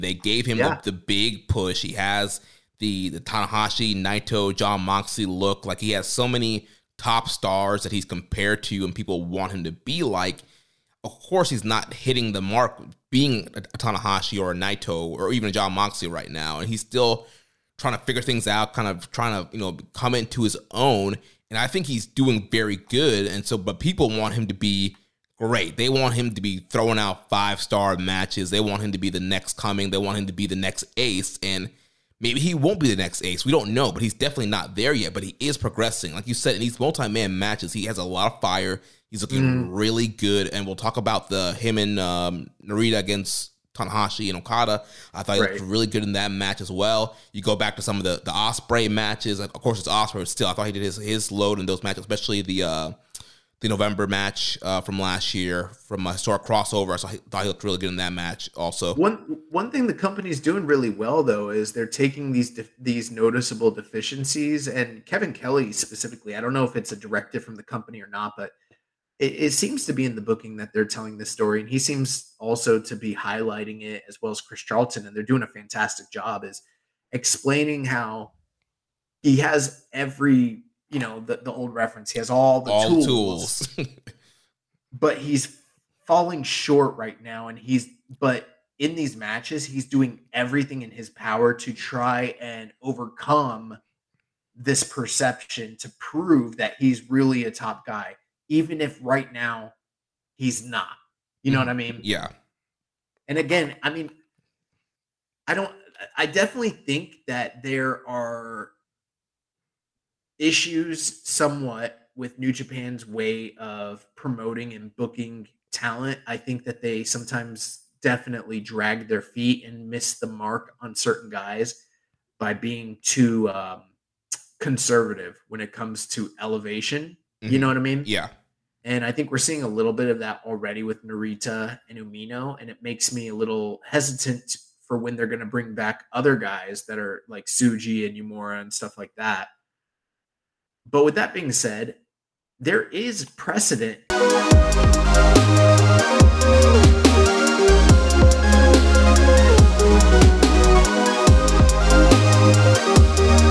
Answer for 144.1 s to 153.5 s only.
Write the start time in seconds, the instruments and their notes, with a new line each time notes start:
144.10 supersaw synth G#3 D#4 F#4 B4 F#5, digital synth lead F#6
144.20 soft synth lead B4
144.30 supersaw synth G#3 D#4 F#4 B4 G#5, digital synth lead G#6, closed hi-hat
144.41 supersaw synth G#3 D#4 F#4 B4 D#5, digital synth lead D#6
144.51 sub bass G#1, supersaw synth G#3 D#4 G4 C5, soft synth lead D#5, digital synth lead D#6, kick, closed hi-hat
144.72 closed hi-hat
144.83 sub bass G#1, supersaw synth G#3 D#4 G4 D#5, soft synth lead D#5, digital synth lead D#6, kick
144.93 closed hi-hat
145.05 supersaw synth G#3 D#4 G4 C5 F5, digital synth lead F6
145.14 supersaw synth G#3 D#4 G4 C5 F5, soft synth lead D#5, digital synth lead F6, closed hi-hat
145.35 sub bass G#2, supersaw synth G#3 D#4 G4 C5 D#5, digital synth lead D#6, snare, closed hi-hat
145.47 supersaw synth G#3 D#4 G4 C5 D#5, digital synth lead D#6
145.57 soft synth lead D#5, closed hi-hat
145.68 supersaw synth G#3 D#4 G4 C5 D#5, digital synth lead D#6
145.78 supersaw synth G#3 D#4 G4 C5 F5, digital synth lead F6, closed hi-hat
145.89 soft synth lead D#5
145.99 supersaw synth A#3 D#4 G4 C#5 G5, digital synth lead G6, closed hi-hat
146.10 supersaw synth A#3 D#4 G4 C#5 D#5, soft synth lead C5, digital synth lead D#6
146.20 sub bass D#2, supersaw synth A#3 D#4 G4 D#5, digital synth lead D#6, kick, closed hi-hat
146.41 soft synth lead C5, closed hi-hat
146.52 sub bass D#2, supersaw synth A#3 D#4 G4 C#5 D#5, digital synth lead D#6
146.62 closed hi-hat
146.73 supersaw synth A#3 D#4 G4 C#5 F5, soft synth lead G4, digital synth lead F6
146.83 supersaw synth A#3 D#4 G4 C#5 F5, digital synth lead F6, kick, snare, closed hi-hat
147.05 supersaw synth A#3 D#4 G4 C#5 D#5, digital synth lead D#6, snare, closed hi-hat
147.16 supersaw synth A#3 D#4 G4 C#5 D#5, soft synth lead G4, digital synth lead D#6
147.26 supersaw synth A#3 D#4 G4 C#5 F5, digital synth lead F6, closed hi-hat
147.37 supersaw synth A#3 D#4 G4 C#5 F5, digital synth lead F6
147.46 supersaw synth A#3 D#4 G4 C#5 F5, digital synth lead F6, closed hi-hat
147.58 supersaw synth A#3 D#4 G4 C#5 F5, soft synth lead G4, digital synth lead F6
147.68 sub bass A#1, supersaw synth A#3 D#4 G4 C#5 G5, digital synth lead G6, closed hi-hat
147.89 sub bass C#2, soft synth lead C5, digital synth lead F6, kick, closed hi-hat, ride
148.10 closed hi-hat
148.21 supersaw synth G#3 C#4 F4 C5 F5, soft synth lead C5, digital synth lead F6, kick
148.31 closed hi-hat
148.43 supersaw synth G#3 C#4 F4 C5 G#5, digital synth lead G#6
148.52 supersaw synth G#3 C#4 F4 C5 G#5, soft synth lead C5, digital synth lead G#6, closed hi-hat
148.73 supersaw synth G#3 C#4 F4 C5 F5, digital synth lead F6, snare, closed hi-hat, ride
148.85 supersaw synth G#3 C#4 F4 C5 F5, digital synth lead F6
148.95 soft synth lead C5, closed hi-hat
149.06 supersaw synth G#3 C#4 F4 C5 D#5, digital synth lead D#6
149.16 supersaw synth G#3 C#4 F4 C5 G#5, digital synth lead G#6, closed hi-hat
149.27 soft synth lead C5
149.37 supersaw synth G#3 C#4 F4 C5 A#5, digital synth lead A#6, closed hi-hat
149.48 supersaw synth G#3 C#4 F4 C5 F5, soft synth lead G#4, digital synth lead F6
149.58 sub bass B1, supersaw synth G#3 D#4 F#4 B4 D#5, digital synth lead D#6, kick, closed hi-hat, ride
149.79 soft synth lead G#4, closed hi-hat
149.90 sub bass B1, supersaw synth G#3 D#4 F#4 B4 D#5, digital synth lead D#6
150.00 closed hi-hat
150.11 supersaw synth G#3 D#4 F#4 B4 F#5, soft synth lead F#4, digital synth lead F#6
150.21 kick, snare, closed hi-hat
150.42 supersaw synth G#3 D#4 F#4 B4 D#5, digital synth lead D#6, snare, closed hi-hat, ride
150.54 supersaw synth G#3 D#4 F#4 B4 D#5, soft synth lead F#4, digital synth lead D#6
150.64 sub bass G#1, closed hi-hat
150.75 supersaw synth G#3 D#4 F#4 B4 C#5, digital synth lead C#6
150.85 supersaw synth G#3 D#4 F#4 B4 F#5, digital synth lead F#6, closed hi-hat
150.96 soft synth lead B4
151.06 supersaw synth G#3 D#4 F#4 B4 G#5, digital synth lead G#6, closed hi-hat
151.17 supersaw synth G#3 D#4 F#4 B4 D#5, digital synth lead D#6
151.27 sub bass G#1, supersaw synth G#3 D#4 G4 C5 D#5, soft synth lead C5, digital synth lead D#6, kick, closed hi-hat, ride
151.48 closed hi-hat
151.59 sub bass G#1, supersaw synth G#3 D#4 G4 C5 D#5, soft synth lead C5, digital synth lead D#6, kick
151.69 closed hi-hat
151.80 supersaw synth G#3 D#4 G4 C5 F5, digital synth lead F6
151.90 supersaw synth G#3 D#4 G4 C5 F5, soft synth lead C5, digital synth lead F6, closed hi-hat
152.11 sub bass G#2, supersaw synth G#3 D#4 G4 C5 D#5, digital synth lead D#6, snare, closed hi-hat, ride
152.23 supersaw synth G#3 D#4 G4 C5 D#5, digital synth lead D#6
152.33 soft synth lead C5, closed hi-hat
152.44 supersaw synth G#3 D#4 G4 C5 D#5, digital synth lead D#6
152.54 supersaw synth G#3 D#4 G4 C5 F5, digital synth lead F6, closed hi-hat
152.65 soft synth lead C5
152.75 supersaw synth A#3 D#4 G4 C#5 G5, digital synth lead G6, closed hi-hat
152.86 supersaw synth A#3 D#4 G4 C#5 D#5, soft synth lead G4, digital synth lead D#6
152.96 sub bass D#2, supersaw synth A#3 D#4 G4 D#5, digital synth lead D#6, kick, closed hi-hat, ride
153.17 soft synth lead G4, closed hi-hat
153.28 sub bass D#2, supersaw synth A#3 D#4 G4 C#5 D#5, digital synth lead D#6
153.38 closed hi-hat